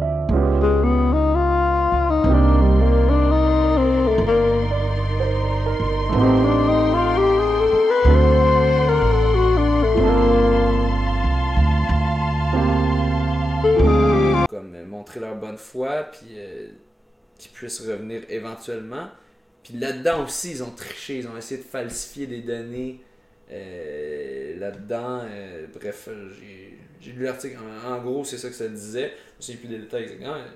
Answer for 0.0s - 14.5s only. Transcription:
0.00 0.25 D2 medium
0.00 0.28 F3 medium
0.00 0.29 C4 medium
0.00 0.30 D4 medium
0.00 0.32 E4 medium
0.00 0.33 A4 medium
0.00 0.32 C5 soft
0.00 0.16 D5 soft
0.00 0.50 E5 medium
0.29 1.88 C#2 medium
0.29 2.25 G#3 medium
0.29 2.26 B3 soft
0.29 2.26 C#4 soft
0.34 2.27 F4 soft
0.34 2.28 G4 medium
0.63 0.85 G#3 medium
0.84 1.15 B3 medium
1.13 1.37 D#4 medium
1.35 2.12 F4 medium
1.92 2.22 C#2 medium
2.10 2.36 D#4 medium
2.24 4.15 C2 medium
2.24 6.13 A#3 medium
2.24 6.13 C4 soft
2.24 8.02 D#4 medium
2.24 6.09 A#4 medium
2.24 6.10 D5 medium
2.24 13.77 C6 medium
2.29 6.14 D#4 soft
2.29 6.15 G4 medium
2.34 2.63 D4 medium
2.62 2.83 G3 medium
2.82 3.11 A#3 medium
3.09 3.33 D4 medium
3.31 3.79 D#4 medium
3.78 4.09 C4 medium
4.07 4.21 A3 medium
4.18 5.75 G1 medium
4.27 4.63 A#3 medium
4.71 5.38 D5 soft
5.20 5.94 C5 soft
5.66 6.34 A#4 soft
5.80 6.10 G1 medium
6.09 7.70 A1 medium
6.09 8.04 A3 medium
6.09 8.06 B3 medium
6.09 9.94 A4 medium
6.09 8.03 G5 medium
6.15 8.05 C4 soft
6.15 8.09 D#4 medium
6.20 6.45 C4 medium
6.20 8.10 G4 medium
6.44 6.70 D4 medium
6.68 6.96 D#4 medium
6.94 7.19 F4 medium
7.18 7.41 G4 medium
7.39 7.62 G#4 medium
7.61 7.92 A4 loud
7.73 muted upright bass stroke soft
7.91 8.16 B4 medium
8.02 8.98 D2 medium
8.02 9.98 F#3 medium
8.02 9.95 D5 medium
8.02 9.94 F#5 medium
8.07 9.99 A3 soft
8.07 9.98 C4 soft
8.07 10.00 D4 soft
8.07 10.00 A4 medium
8.15 8.91 C5 loud
8.89 9.14 A#4 medium
9.02 9.94 A1 medium
9.12 9.36 A4 medium
9.35 9.59 F#4 medium
9.57 9.85 D4 medium
9.84 10.11 A3 medium
9.95 11.21 G1 medium
9.95 13.75 F3 medium
9.95 12.51 A#3 medium
9.95 14.46 F5 medium
9.95 13.75 A5 medium
10.00 12.52 C4 medium
10.00 13.83 D4 medium
10.05 13.84 A4 medium
10.10 10.99 A#3 medium
11.24 11.54 C2 medium
11.56 11.86 D2 medium
11.89 13.77 D2 medium
12.53 13.81 A#3 soft
12.53 13.81 C4 soft
12.53 13.82 G4 medium
13.64 13.88 A4 medium
13.76 14.46 D2 medium
13.76 14.46 F3 medium
13.76 14.46 G#3 medium
13.81 14.46 C4 soft
13.81 14.46 D4 soft
13.81 14.46 C5 medium
13.81 14.46 G#5 medium
13.81 14.46 D6 medium
13.86 14.46 F4 medium
13.86 14.14 G#4 medium
14.13 14.36 G4 medium
14.34 14.46 F4 medium

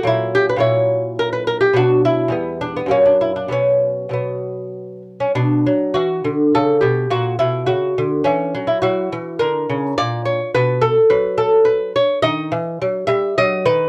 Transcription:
0.03 0.55 A#2 medium
0.03 0.57 F#3 medium
0.03 0.34 E4 medium
0.35 0.49 G4 medium
0.49 0.60 B4 medium
0.56 1.69 A#2 medium
0.56 1.70 F#3 medium
0.56 1.71 E4 soft
0.56 1.15 C#5 medium
1.19 1.32 A#4 loud
1.33 1.47 B4 medium
1.47 1.60 A#4 medium
1.61 1.75 G4 medium
1.73 2.30 B2 medium
1.73 2.31 F#3 soft
1.73 2.31 D4 medium
1.73 2.03 F#4 medium
2.05 2.60 E4 medium
2.28 2.86 E2 medium
2.28 2.88 G3 soft
2.28 2.75 B3 soft
2.61 2.76 D4 medium
2.76 2.91 B3 medium
2.86 3.48 F#2 medium
2.86 3.48 F#3 soft
2.86 3.49 A#3 soft
2.91 3.06 C#4 medium
3.06 3.21 D4 medium
3.21 3.36 E4 medium
3.36 3.52 D4 medium
3.48 4.08 B2 medium
3.48 4.10 F#3 soft
3.48 4.11 B3 soft
3.48 4.11 C#4 medium
4.09 5.30 B2 soft
4.09 5.31 F#3 soft
4.13 5.02 B3 soft
5.20 5.35 C#4 medium
5.35 5.64 B2 medium
5.35 5.93 D4 medium
5.66 5.95 F#3 medium
5.94 6.24 E3 medium
5.94 6.51 F#4 medium
6.24 6.53 D3 medium
6.55 6.82 C#3 medium
6.55 6.80 A4 medium
6.81 7.10 B2 medium
6.81 7.10 G4 medium
7.10 7.39 A#2 medium
7.10 7.38 F#4 medium
7.39 7.68 B2 medium
7.39 7.66 E4 medium
7.66 7.96 C#3 medium
7.66 8.23 F#4 medium
7.98 8.25 D3 medium
8.24 8.53 E3 medium
8.24 8.67 C#4 medium
8.55 8.82 F#3 medium
8.67 8.81 E4 medium
8.82 9.11 F#3 medium
8.82 10.52 E4 soft
8.82 9.38 F#4 medium
9.12 9.40 E3 medium
9.39 9.68 D3 medium
9.39 9.96 A#4 medium
9.70 9.97 C#3 medium
9.98 10.40 A#2 medium
9.98 10.25 D5 loud
10.25 10.54 C#5 medium
10.54 10.96 B2 medium
10.54 10.82 B4 loud
10.81 11.10 A4 medium
11.10 11.92 F#3 medium
11.10 11.38 B4 medium
11.38 11.66 A4 medium
11.65 11.94 B4 medium
11.96 12.22 C#5 loud
12.22 12.51 D#3 medium
12.22 13.05 D#5 loud
12.52 12.79 E3 medium
12.82 13.07 F#3 medium
13.07 13.35 G3 medium
13.07 13.35 E5 loud
13.38 13.65 F#3 medium
13.38 13.65 D#5 loud
13.66 13.89 D#3 medium
13.66 13.89 B4 loud

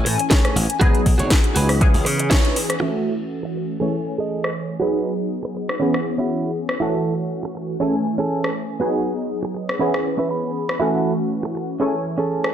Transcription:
0.00 0.76 E3 medium
0.00 0.76 A3 medium
0.00 0.77 C#4 medium
0.00 0.77 G#5 medium
0.05 0.16 A2 medium
0.05 muted clean electric guitar stroke loud
0.05 open hi-hat loud
0.18 muted clean electric guitar stroke soft
0.18 closed hi-hat medium
0.30 0.56 G#4 medium
0.30 0.56 A4 medium
0.30 0.57 C#5 medium
0.30 kick loud
0.30 snare loud
0.30 closed hi-hat medium
0.45 cross-stick medium
0.45 closed hi-hat soft
0.56 0.66 A1 medium
0.56 open hi-hat loud
0.70 closed hi-hat medium
0.80 0.91 G#1 loud
0.80 1.76 F#3 medium
0.80 1.77 B3 medium
0.80 1.77 D#4 medium
0.80 1.00 F#4 loud
0.80 1.00 G#4 loud
0.80 1.77 G#4 medium
0.80 1.01 B4 loud
0.80 kick loud
0.80 closed hi-hat medium
0.95 closed hi-hat soft
1.06 1.16 B1 loud
1.06 kick medium
1.06 open hi-hat loud
1.18 1.28 G#1 medium
1.18 1.30 F#4 medium
1.18 1.31 G#4 medium
1.18 1.31 C#5 medium
1.18 closed hi-hat medium
1.30 kick loud
1.30 snare loud
1.30 closed hi-hat medium
1.43 muted clean electric guitar stroke soft
1.43 closed hi-hat soft
1.55 1.88 C#2 medium
1.55 1.69 F#4 medium
1.55 1.69 G#4 medium
1.55 1.70 B4 loud
1.55 open hi-hat loud
1.69 cross-stick medium
1.69 open hi-hat medium
1.80 2.76 E3 medium
1.80 2.77 B3 medium
1.80 2.77 C#4 medium
1.80 2.77 G#4 medium
1.80 muted clean electric guitar stroke soft
1.80 kick loud
1.80 closed hi-hat medium
1.94 2.03 C#2 medium
1.94 open hi-hat medium
2.05 2.38 C#3 medium
2.05 muted clean electric guitar stroke loud
2.05 open hi-hat loud
2.18 muted clean electric guitar stroke soft
2.18 closed hi-hat medium
2.30 2.56 E4 medium
2.30 2.56 B4 medium
2.30 2.57 C#5 medium
2.30 kick loud
2.30 snare loud
2.30 closed hi-hat medium
2.45 closed hi-hat soft
2.56 open hi-hat loud
2.70 cross-stick medium
2.70 closed hi-hat medium
2.80 3.76 E3 medium
2.80 3.76 A3 medium
2.80 3.77 C#4 medium
2.80 3.12 F#4 medium
2.80 3.77 F#4 medium
2.80 3.13 A4 medium
2.80 3.13 E5 loud
2.80 crash medium
3.43 muted clean electric guitar stroke medium
3.55 muted clean electric guitar stroke soft
3.80 4.76 E3 medium
3.80 4.76 A3 medium
3.80 4.77 C#4 medium
3.80 3.94 G#4 medium
3.80 3.94 A4 medium
3.80 3.95 C#5 medium
3.80 4.77 G#5 medium
4.05 muted clean electric guitar stroke soft
4.18 4.50 G#4 medium
4.18 4.50 A4 medium
4.18 4.51 D#5 medium
4.44 cross-stick medium
4.80 5.76 F#3 medium
4.80 5.76 B3 medium
4.80 5.77 D#4 medium
4.80 5.12 F#4 loud
4.80 5.13 G#4 medium
4.80 5.77 G#4 medium
4.80 5.13 B4 loud
5.43 muted clean electric guitar stroke medium
5.55 muted clean electric guitar stroke soft
5.69 cross-stick medium
5.80 6.76 E3 medium
5.80 6.76 B3 medium
5.80 5.94 C#4 medium
5.80 6.77 C#4 medium
5.80 5.94 E4 medium
5.80 6.77 G#4 medium
5.80 5.95 B4 medium
5.94 cross-stick soft
6.05 muted clean electric guitar stroke soft
6.18 6.50 C#4 medium
6.18 6.50 E4 medium
6.18 6.51 F#4 medium
6.69 cross-stick medium
6.80 7.76 E3 medium
6.80 7.76 A3 medium
6.80 7.77 C#4 medium
6.80 7.12 E4 loud
6.80 7.13 F#4 medium
6.80 7.77 F#4 medium
6.80 7.13 A4 loud
7.43 muted clean electric guitar stroke medium
7.55 muted clean electric guitar stroke soft
7.80 8.76 E3 medium
7.80 8.76 A3 medium
7.80 7.94 C#4 medium
7.80 8.77 C#4 medium
7.80 7.94 G#4 medium
7.80 7.95 A4 medium
7.80 8.77 G#5 medium
8.05 muted clean electric guitar stroke soft
8.18 8.50 C#4 medium
8.18 8.50 G#4 medium
8.18 8.51 A4 medium
8.44 cross-stick medium
8.80 9.76 F#3 medium
8.80 9.12 B3 loud
8.80 9.76 B3 medium
8.80 9.77 D#4 medium
8.80 9.13 F#4 medium
8.80 9.13 G#4 loud
8.80 9.77 G#4 medium
9.43 muted clean electric guitar stroke medium
9.54 muted clean electric guitar stroke soft
9.69 cross-stick medium
9.79 10.76 E3 medium
9.79 10.76 B3 medium
9.79 9.94 C#4 medium
9.79 10.77 C#4 medium
9.79 9.94 E4 medium
9.79 10.77 G#4 medium
9.79 9.95 B4 medium
9.94 cross-stick medium
10.04 muted clean electric guitar stroke soft
10.18 10.50 C#4 medium
10.18 10.30 E4 medium
10.18 10.51 B4 medium
10.31 10.77 B5 medium
10.69 cross-stick medium
10.80 11.76 E3 medium
10.80 11.76 A3 medium
10.80 11.77 C#4 medium
10.80 11.12 E4 loud
10.80 11.12 F#4 medium
10.80 11.77 F#4 medium
10.80 11.13 A4 loud
11.43 muted clean electric guitar stroke medium
11.55 muted clean electric guitar stroke soft
11.80 12.53 E3 medium
11.80 12.53 A3 medium
11.80 11.94 C#4 medium
11.80 12.53 C#4 medium
11.80 11.94 G#4 medium
11.80 11.95 A4 medium
11.80 12.53 G#5 medium
12.05 muted clean electric guitar stroke soft
12.18 12.49 C#4 medium
12.18 12.50 G#4 medium
12.18 12.50 A4 medium
12.44 cross-stick medium

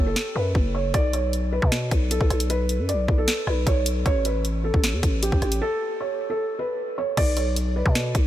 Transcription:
0.00 0.15 F#1 loud
0.07 0.34 A4 medium
0.16 snare loud
0.36 0.54 F#2 loud
0.36 0.72 B4 medium
0.55 0.92 F#1 loud
0.55 kick loud
0.75 0.92 C#5 medium
0.94 1.60 B1 loud
0.94 1.12 D5 loud
0.94 kick loud
0.94 closed hi-hat medium
1.13 1.31 C#5 medium
1.13 closed hi-hat medium
1.33 closed hi-hat medium
1.52 2.07 B4 medium
1.62 1.90 B2 loud
1.62 kick loud
1.72 snare loud
1.72 closed hi-hat medium
1.91 2.20 B1 loud
1.91 kick medium
1.91 closed hi-hat medium
2.11 2.48 A4 medium
2.11 closed hi-hat medium
2.21 2.30 B1 loud
2.21 kick medium
2.30 2.81 B1 loud
2.30 cross-stick medium
2.30 closed hi-hat medium
2.40 closed hi-hat medium
2.50 2.86 B4 medium
2.50 closed hi-hat medium
2.69 closed hi-hat medium
2.79 2.95 F#2 loud
2.89 3.16 D5 medium
2.89 closed hi-hat medium
2.94 3.08 B1 loud
3.08 3.27 B1 loud
3.08 kick loud
3.18 3.46 A4 medium
3.28 snare loud
3.28 closed hi-hat medium
3.47 3.66 B1 loud
3.47 3.65 B4 medium
3.47 cross-stick medium
3.67 4.04 B1 loud
3.67 3.85 C#5 medium
3.67 kick loud
3.67 closed hi-hat medium
3.86 closed hi-hat medium
4.06 4.71 A1 loud
4.06 4.23 C#5 loud
4.06 kick loud
4.06 closed hi-hat medium
4.25 4.43 B4 medium
4.25 closed hi-hat medium
4.45 closed hi-hat medium
4.64 5.19 A4 medium
4.74 4.95 A1 loud
4.74 kick loud
4.84 snare loud
4.84 closed hi-hat medium
4.93 5.03 E2 loud
5.03 5.31 A1 loud
5.03 kick loud
5.03 closed hi-hat medium
5.23 5.59 G4 medium
5.23 closed hi-hat medium
5.32 5.42 A1 loud
5.32 kick medium
5.42 5.61 A1 loud
5.42 cross-stick medium
5.42 closed hi-hat medium
5.52 closed hi-hat medium
5.61 5.98 A4 loud
6.01 6.28 C#5 medium
6.30 6.57 A4 medium
6.59 6.96 B4 medium
6.98 7.16 C#5 medium
7.17 7.83 B1 loud
7.17 7.35 D5 loud
7.17 kick loud
7.17 closed hi-hat medium
7.17 crash loud
7.37 7.55 C#5 medium
7.37 closed hi-hat medium
7.56 closed hi-hat medium
7.76 8.26 B4 medium
7.86 8.14 B2 loud
7.86 kick loud
7.95 snare loud
7.95 closed hi-hat medium
8.15 8.26 B1 loud
8.15 kick loud
8.15 closed hi-hat medium

